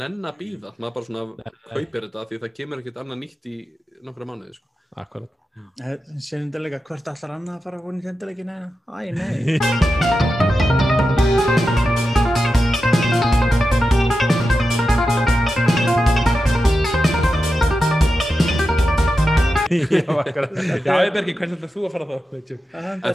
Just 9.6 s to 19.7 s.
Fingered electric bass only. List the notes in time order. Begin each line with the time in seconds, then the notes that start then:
Already playing: A#2
9.82 D#2
10.01 A#1
10.20 D#2
10.39 G2
10.49 A#1
10.69 C3
11.19 A#2
11.48 A#2
11.68 A#2
11.87 A#2
12.16 A#2
12.36 A#2
12.55 A#2
12.85 A#2
13.04 A#2
13.24 A#2
13.52 A#2
13.72 A#2
13.91 A#2
14.22 A#2
14.39 A#2
14.60 A#2
14.89 A#2
15.08 A#2
15.28 A#2
15.58 A#2
15.77 A#2
15.96 A#2
16.26 A#2
16.46 A#2
16.65 D#2
16.93 D#2
17.13 D#2
17.33 D#2
17.62 D#2
17.81 D#3
18.01 D#2
18.30 D#2
18.50 D#2
18.69 D#2
18.98 D#2
19.18 D#3
19.38 F2